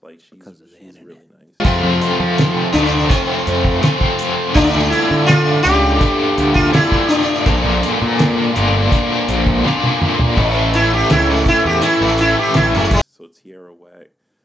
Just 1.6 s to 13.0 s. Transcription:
Already playing: sitar F4
1.64 overdriven electric guitar F2 C3 F3 A3 C4 F4, picked electric bass F2, transistor combo organ C5 A5 C6, kick, closed hi-hat
1.84 picked electric bass F2
2.02 closed hi-hat
2.20 picked electric bass F3
2.38 snare, closed hi-hat
2.73 picked electric bass D2, overdriven electric guitar F2 C3 F3 A3 C4 F4, sitar D4, closed hi-hat
3.09 sitar C4, kick, closed hi-hat
3.47 picked electric bass F2, closed hi-hat
3.65 kick
3.82 overdriven electric guitar F2 C3 F3 A3 C4 F4, snare, closed hi-hat
4.01 kick
4.19 closed hi-hat
4.54 picked electric bass D2, overdriven electric guitar D3 A3 D4 F4, sitar D4, transistor combo organ D5 A5 D6, kick, closed hi-hat
4.74 picked electric bass D2
4.90 sitar E4, closed hi-hat
5.11 picked electric bass D3
5.26 sitar F4, snare, closed hi-hat
5.63 picked electric bass C#2, overdriven electric guitar D3 A3 D4 F4, sitar G4, closed hi-hat
6.01 kick, closed hi-hat
6.38 picked electric bass D2, closed hi-hat
6.54 sitar F4, kick
6.73 overdriven electric guitar D3 A3 D4 F4, sitar E4, snare, closed hi-hat
6.92 kick
7.08 sitar D4, closed hi-hat
7.45 picked electric bass A#1, overdriven electric guitar A#2 D3 A#3 D4 F4, transistor combo organ A#5 C6, kick, closed hi-hat
7.65 picked electric bass A#1
7.83 closed hi-hat
8.02 picked electric bass A#2
8.19 snare, closed hi-hat
8.54 picked electric bass G1, overdriven electric guitar A#2 D3 A#3 D4 F4, closed hi-hat
8.92 kick, closed hi-hat
9.29 picked electric bass A#1, closed hi-hat
9.47 kick
9.63 overdriven electric guitar A#2 D3 A#3 D4 F4, snare
9.84 high tom
10.02 mid tom
10.19 floor tom
10.36 picked electric bass A1, overdriven electric guitar A2 E3 A3 C#4 E4, transistor combo organ C#5 E5 A5 C#6, kick, crash
10.74 sitar E4, closed hi-hat
10.94 sitar G4
11.10 picked electric bass C#2, sitar E4, snare, closed hi-hat
11.30 sitar A3
11.46 sitar E4, kick, closed hi-hat
11.65 picked electric bass E2, sitar G4
11.81 overdriven electric guitar A2 E3 A3 C#4 E4, sitar E4, closed hi-hat
12.01 picked electric bass A1, sitar A3
12.18 sitar E4, closed hi-hat
12.39 sitar G4
12.54 picked electric bass A1, sitar E4, snare, closed hi-hat
12.74 picked electric bass F#1, sitar A3
12.91 sitar G3, kick, closed hi-hat

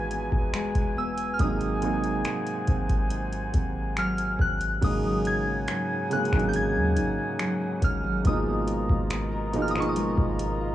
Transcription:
Already playing: 808-style bass G#1, nylon-string guitar E3 G#3 D#4, grand piano E3 F#3 G#3 B3 F4 F#4, woodwind section B4 G#5, synth bell G#6
0.11 nylon-string guitar B3, closed hi-hat
0.32 808-style bass E1, kick
0.54 nylon-string guitar G#3, finger snap, closed hi-hat
0.75 808-style bass E1, kick, closed hi-hat
0.97 nylon-string guitar B3, synth bell E6
1.18 closed hi-hat
1.34 synth bell F6
1.39 808-style bass G#1, nylon-string guitar G#2 D#4, grand piano C3 F#3 G#3 A#3 D#4, synth bell D#6, kick, closed hi-hat
1.61 closed hi-hat
1.82 grand piano C3 F#3 G#3 A#3 D#4, nylon-string guitar C4, closed hi-hat
2.04 closed hi-hat
2.25 nylon-string guitar F#3, finger snap, closed hi-hat
2.47 closed hi-hat
2.67 808-style bass G#1, nylon-string guitar C4, kick, closed hi-hat
2.89 kick, closed hi-hat
3.10 nylon-string guitar D#4, closed hi-hat
3.33 closed hi-hat
3.54 808-style bass G#1, nylon-string guitar C4, kick, closed hi-hat
3.97 nylon-string guitar F#3, synth bell F6, finger snap, closed hi-hat
4.18 closed hi-hat
4.39 808-style bass G#1, nylon-string guitar C4, synth bell F#6, kick
4.61 closed hi-hat
4.81 808-style bass G#1, nylon-string guitar G#2 D#4, grand piano C#3 F#3 G#3 A#3 D#4, woodwind section D#4 C#5 F#5 G#5, synth bell D#6, kick, closed hi-hat, crash
5.04 nylon-string guitar F#3
5.25 nylon-string guitar D#4, synth bell G#6, closed hi-hat
5.47 nylon-string guitar C#4
5.68 nylon-string guitar F#3, finger snap, closed hi-hat
5.90 nylon-string guitar D#4
6.10 grand piano C#3 F#3 G#3 A#3 C#4, nylon-string guitar C#4, synth bell F#6, closed hi-hat
6.25 closed hi-hat
6.32 808-style bass G#1, grand piano C3 F#3 G#3 A#3 D#4, nylon-string guitar F#3, finger snap, kick
6.38 grand piano C#3, closed hi-hat
6.49 synth bell G6
6.53 nylon-string guitar G#2 D#4, synth bell G#6, closed hi-hat
6.75 808-style bass D#2, nylon-string guitar F#3
6.97 808-style bass G#1, nylon-string guitar D#4, closed hi-hat
7.18 nylon-string guitar C#4
7.39 nylon-string guitar F#3, finger snap, closed hi-hat
7.61 nylon-string guitar D#4
7.82 808-style bass G#1, nylon-string guitar C#4, synth bell F6, kick, closed hi-hat
8.04 nylon-string guitar F#3
8.24 808-style bass G#1, grand piano B2 F3 G#3 A#3 D#4, nylon-string guitar G#3 A#4, woodwind section F4 A#4 D#5 A#5, synth bell D#6, kick, closed hi-hat
8.47 nylon-string guitar B3
8.68 nylon-string guitar A#4, closed hi-hat
8.89 808-style bass G#1, nylon-string guitar F4, kick
9.10 nylon-string guitar B3, finger snap, closed hi-hat
9.32 nylon-string guitar A#4
9.53 grand piano B2 F3 G#3 A#3 D#4, nylon-string guitar F4, closed hi-hat
9.62 synth bell F6
9.68 synth bell D#6, closed hi-hat
9.74 grand piano B2 F3 G#3 A#3 D#4, nylon-string guitar B3, finger snap
9.80 synth bell C#6, closed hi-hat
9.89 synth bell D#6
9.96 nylon-string guitar G#3 A#4, closed hi-hat
10.18 808-style bass G#1, nylon-string guitar B3, kick
10.39 nylon-string guitar A#4, closed hi-hat
10.61 nylon-string guitar F4

